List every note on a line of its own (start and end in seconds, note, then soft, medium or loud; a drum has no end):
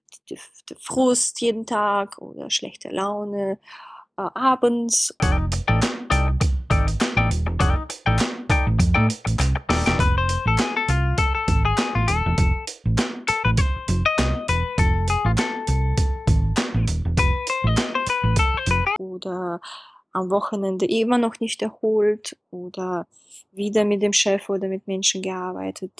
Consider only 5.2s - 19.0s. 5.22 5.59 F1 loud
5.22 5.44 D#4 medium
5.22 5.37 A4 medium
5.22 5.38 D5 loud
5.22 5.37 G5 loud
5.22 kick loud
5.22 closed hi-hat loud
5.38 muted clean electric guitar stroke soft
5.52 muted clean electric guitar stroke soft
5.52 closed hi-hat medium
5.68 5.79 A1 medium
5.68 5.80 D#4 medium
5.68 5.80 A4 medium
5.68 5.81 D5 medium
5.68 5.81 G5 medium
5.81 muted clean electric guitar stroke medium
5.81 snare medium
5.81 clap loud
5.81 clap medium
5.81 closed hi-hat medium
6.10 6.35 C2 medium
6.10 6.29 D#4 medium
6.10 6.28 A4 medium
6.10 6.27 D5 medium
6.10 6.27 G5 medium
6.10 closed hi-hat medium
6.28 muted clean electric guitar stroke medium
6.41 muted clean electric guitar stroke medium
6.41 kick medium
6.41 closed hi-hat medium
6.70 6.94 G#1 loud
6.70 6.89 D#4 medium
6.70 6.86 A4 medium
6.70 6.86 D5 medium
6.70 6.86 G5 medium
6.70 kick loud
6.70 closed hi-hat medium
6.87 muted clean electric guitar stroke medium
6.87 closed hi-hat medium
7.01 muted clean electric guitar stroke soft
7.01 snare loud
7.01 clap loud
7.01 clap medium
7.01 closed hi-hat medium
7.17 7.27 A1 loud
7.17 7.29 D#4 medium
7.17 7.30 A4 medium
7.17 7.30 D5 medium
7.17 7.30 G5 loud
7.30 7.46 D#1 loud
7.30 closed hi-hat medium
7.46 7.57 E1 medium
7.46 muted clean electric guitar stroke soft
7.60 7.74 F1 loud
7.60 7.82 D#4 medium
7.60 7.76 A4 loud
7.60 7.75 D5 loud
7.60 7.75 G5 loud
7.60 kick loud
7.60 closed hi-hat medium
7.76 muted clean electric guitar stroke soft
7.90 muted clean electric guitar stroke soft
7.90 closed hi-hat medium
8.06 8.17 A1 medium
8.06 8.18 D#4 medium
8.06 8.19 A4 medium
8.06 8.19 D5 medium
8.06 8.20 G5 medium
8.19 muted clean electric guitar stroke soft
8.19 snare loud
8.19 clap loud
8.19 closed hi-hat medium
8.21 clap medium
8.49 8.68 D#4 medium
8.49 8.67 A4 medium
8.49 8.66 D5 medium
8.49 8.66 G5 medium
8.49 muted fingered electric bass stroke soft
8.49 kick medium
8.49 closed hi-hat medium
8.67 8.77 A1 medium
8.67 muted clean electric guitar stroke soft
8.79 8.93 F2 medium
8.79 muted clean electric guitar stroke medium
8.79 kick medium
8.79 closed hi-hat medium
8.94 9.07 A2 loud
8.94 9.06 D#4 medium
8.94 9.07 A4 medium
8.94 9.08 D5 medium
8.94 9.08 G5 medium
9.08 muted clean electric guitar stroke soft
9.08 closed hi-hat medium
9.25 9.37 A1 medium
9.25 muted clean electric guitar stroke soft
9.25 closed hi-hat soft
9.39 9.53 C2 loud
9.39 muted clean electric guitar stroke soft
9.39 clap loud
9.39 closed hi-hat medium
9.56 muted clean electric guitar stroke medium
9.69 9.82 D#1 loud
9.69 9.86 D#4 medium
9.69 9.86 A4 medium
9.69 9.85 D5 medium
9.69 9.85 G5 medium
9.69 snare medium
9.69 open hi-hat medium
9.86 9.97 E1 loud
9.86 10.02 D#4 medium
9.86 10.02 A4 medium
9.86 10.01 D5 medium
9.86 10.00 G5 medium
9.86 snare loud
9.86 closed hi-hat medium
9.99 10.36 F1 loud
9.99 10.17 B4 loud
9.99 kick loud
9.99 closed hi-hat medium
10.18 10.45 C5 loud
10.29 closed hi-hat medium
10.46 10.56 A1 medium
10.46 10.60 A4 loud
10.58 snare loud
10.58 clap medium
10.58 closed hi-hat medium
10.60 10.76 G#4 loud
10.60 clap medium
10.77 10.90 A4 loud
10.89 11.12 C2 medium
10.89 11.20 F4 medium
10.89 closed hi-hat medium
11.18 11.33 A4 loud
11.18 kick medium
11.18 closed hi-hat medium
11.35 11.63 A4 medium
11.48 11.72 G#1 loud
11.48 kick loud
11.48 closed hi-hat medium
11.65 11.93 G#4 medium
11.78 snare loud
11.78 clap loud
11.78 clap medium
11.78 closed hi-hat medium
11.95 12.06 A1 medium
11.95 12.09 F4 medium
12.08 12.22 D#1 loud
12.08 12.64 A4 medium
12.08 closed hi-hat medium
12.26 12.36 E1 loud
12.38 12.51 F1 loud
12.38 kick loud
12.38 closed hi-hat medium
12.67 closed hi-hat medium
12.86 12.96 A1 medium
12.98 snare loud
12.98 clap loud
12.98 clap medium
12.98 closed hi-hat medium
13.28 13.44 A4 loud
13.28 muted fingered electric bass stroke soft
13.28 closed hi-hat medium
13.45 13.56 A1 loud
13.45 13.50 B4 medium
13.57 14.05 C5 loud
13.57 kick medium
13.57 closed hi-hat medium
13.76 muted fingered electric bass stroke soft
13.88 14.02 F1 loud
13.88 closed hi-hat medium
14.06 14.49 D#5 loud
14.19 14.32 C2 loud
14.19 snare loud
14.19 clap medium
14.19 clap loud
14.19 closed hi-hat medium
14.48 14.62 E1 medium
14.48 14.79 B4 loud
14.48 closed hi-hat medium
14.78 15.15 F1 loud
14.78 15.07 A4 loud
14.78 kick loud
14.78 closed hi-hat medium
15.08 15.26 G#4 medium
15.08 closed hi-hat medium
15.25 15.35 A1 medium
15.25 15.31 F4 medium
15.38 16.85 A4 medium
15.38 snare loud
15.38 clap medium
15.38 closed hi-hat medium
15.67 15.92 C2 medium
15.67 closed hi-hat medium
15.98 kick medium
15.98 closed hi-hat medium
16.27 16.51 G#1 loud
16.27 kick loud
16.27 closed hi-hat medium
16.57 snare loud
16.57 clap loud
16.57 closed hi-hat medium
16.74 16.85 A1 loud
16.88 17.01 D#1 loud
16.88 closed hi-hat medium
17.05 17.17 E1 medium
17.17 17.31 F1 loud
17.17 17.49 B4 loud
17.17 kick loud
17.17 closed hi-hat medium
17.47 17.67 C5 medium
17.47 closed hi-hat medium
17.64 17.75 A1 medium
17.64 17.95 D#5 medium
17.77 snare loud
17.77 clap loud
17.77 clap medium
17.77 closed hi-hat medium
17.95 18.07 C5 medium
18.07 18.39 B4 medium
18.07 muted fingered electric bass stroke soft
18.07 closed hi-hat medium
18.24 18.34 A1 medium
18.36 18.57 A4 loud
18.36 kick medium
18.36 closed hi-hat loud
18.54 18.69 C5 medium
18.54 muted fingered electric bass stroke soft
18.66 18.80 F1 loud
18.66 closed hi-hat medium
18.71 18.85 B4 medium
18.87 18.96 A4 loud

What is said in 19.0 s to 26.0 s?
oder am Wochenende immer noch nicht erholt oder wieder mit dem Chef oder mit Menschen gearbeitet,